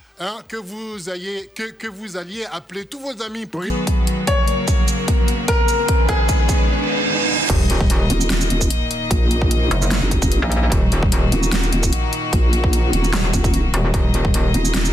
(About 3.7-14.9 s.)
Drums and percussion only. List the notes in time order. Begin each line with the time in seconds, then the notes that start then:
3.87 kick, closed hi-hat
4.07 closed hi-hat
4.27 kick, closed hi-hat
4.48 closed hi-hat
4.68 kick, closed hi-hat, shaker
4.88 closed hi-hat, shaker
5.08 kick, closed hi-hat
5.28 closed hi-hat
5.48 kick, closed hi-hat
5.68 closed hi-hat, shaker
5.88 kick, closed hi-hat
6.09 kick, closed hi-hat
6.29 kick, closed hi-hat, shaker
6.49 kick, closed hi-hat, shaker
7.50 kick, closed hi-hat, crash
7.70 closed hi-hat
7.81 kick
7.90 closed hi-hat
8.10 closed hi-hat
8.21 shaker
8.30 snare, closed hi-hat
8.41 shaker
8.50 closed hi-hat
8.61 kick, shaker
8.70 closed hi-hat
8.91 closed hi-hat
9.11 kick, closed hi-hat
9.31 closed hi-hat
9.42 kick
9.51 closed hi-hat
9.71 closed hi-hat
9.82 shaker
9.91 snare, closed hi-hat
10.11 kick, closed hi-hat, shaker
10.22 kick, shaker
10.32 closed hi-hat
10.52 closed hi-hat
10.72 kick, closed hi-hat
10.92 closed hi-hat
11.03 kick
11.12 closed hi-hat
11.32 closed hi-hat
11.43 shaker
11.52 snare, closed hi-hat
11.63 shaker
11.73 closed hi-hat
11.83 kick, shaker
11.93 closed hi-hat
12.13 closed hi-hat
12.33 kick, closed hi-hat
12.53 closed hi-hat
12.64 kick
12.73 closed hi-hat
12.93 closed hi-hat
13.04 shaker
13.13 snare, closed hi-hat
13.33 kick, closed hi-hat, shaker
13.44 kick, shaker
13.54 closed hi-hat
13.74 closed hi-hat
13.94 kick, closed hi-hat
14.14 closed hi-hat
14.25 kick
14.34 closed hi-hat
14.54 closed hi-hat
14.65 shaker
14.74 snare, closed hi-hat
14.85 shaker